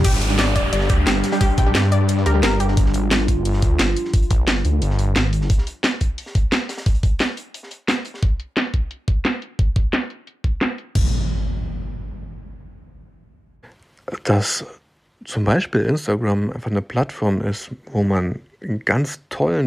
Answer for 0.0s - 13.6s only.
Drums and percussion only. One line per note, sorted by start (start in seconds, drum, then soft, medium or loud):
0.04 kick loud
0.04 closed hi-hat loud
0.04 crash loud
0.14 snare soft
0.21 closed hi-hat medium
0.39 snare loud
0.39 closed hi-hat loud
0.39 closed hi-hat medium
0.55 kick medium
0.55 closed hi-hat medium
0.72 closed hi-hat loud
0.72 open hi-hat medium
0.81 snare soft
0.89 kick loud
0.89 closed hi-hat medium
1.07 snare loud
1.07 closed hi-hat loud
1.07 closed hi-hat medium
1.23 snare loud
1.23 closed hi-hat medium
1.32 snare loud
1.32 closed hi-hat medium
1.41 kick loud
1.41 closed hi-hat medium
1.41 closed hi-hat loud
1.49 closed hi-hat soft
1.57 kick loud
1.57 closed hi-hat medium
1.75 snare loud
1.75 closed hi-hat medium
1.84 snare soft
1.91 closed hi-hat medium
2.08 closed hi-hat medium
2.08 closed hi-hat loud
2.17 snare soft
2.26 closed hi-hat medium
2.43 snare loud
2.43 closed hi-hat medium
2.60 closed hi-hat medium
2.68 snare medium
2.77 kick loud
2.77 closed hi-hat medium
2.86 snare soft
2.94 closed hi-hat medium
3.11 snare loud
3.11 closed hi-hat medium
3.28 kick medium
3.28 closed hi-hat medium
3.45 closed hi-hat medium
3.45 open hi-hat medium
3.53 snare soft
3.62 kick loud
3.62 closed hi-hat medium
3.79 snare loud
3.79 closed hi-hat medium
3.96 closed hi-hat medium
4.05 snare soft
4.13 kick loud
4.13 closed hi-hat medium
4.22 closed hi-hat soft
4.30 kick loud
4.30 closed hi-hat medium
4.48 snare loud
4.48 closed hi-hat medium
4.56 snare soft
4.65 closed hi-hat medium
4.82 closed hi-hat medium
4.90 snare soft
4.99 closed hi-hat medium
5.16 snare loud
5.16 closed hi-hat medium
5.33 closed hi-hat medium
5.41 snare soft
5.50 kick loud
5.50 closed hi-hat medium
5.58 snare soft
5.67 closed hi-hat medium
5.83 snare loud
5.83 closed hi-hat medium
6.01 kick medium
6.01 closed hi-hat medium
6.18 closed hi-hat medium
6.18 open hi-hat medium
6.26 snare soft
6.35 kick loud
6.35 closed hi-hat medium
6.52 snare loud
6.52 closed hi-hat medium
6.69 snare medium
6.69 closed hi-hat medium
6.78 snare medium
6.78 closed hi-hat medium
6.86 kick loud
6.86 closed hi-hat medium
6.94 closed hi-hat soft
7.03 kick loud
7.03 closed hi-hat medium
7.19 snare loud
7.19 closed hi-hat medium
7.28 snare soft
7.37 closed hi-hat medium
7.54 closed hi-hat medium
7.63 snare soft
7.71 closed hi-hat medium
7.88 snare loud
7.88 closed hi-hat medium
8.05 closed hi-hat medium
8.14 snare soft
8.22 kick loud
8.22 closed hi-hat medium
8.40 closed hi-hat medium
8.57 snare loud
8.57 closed hi-hat medium
8.74 kick medium
8.74 closed hi-hat medium
8.91 closed hi-hat loud
9.08 kick medium
9.08 closed hi-hat medium
9.25 snare loud
9.25 closed hi-hat medium
9.42 closed hi-hat medium
9.59 kick loud
9.59 closed hi-hat medium
9.76 kick loud
9.76 closed hi-hat medium
9.93 snare loud
9.93 closed hi-hat loud
10.10 closed hi-hat medium
10.27 closed hi-hat medium
10.44 kick medium
10.44 closed hi-hat medium
10.61 snare loud
10.61 closed hi-hat medium
10.78 closed hi-hat medium
10.95 kick loud
10.95 crash medium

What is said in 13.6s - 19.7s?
dass zum Beispiel Instagram einfach eine Plattform ist, wo man einen ganz tollen,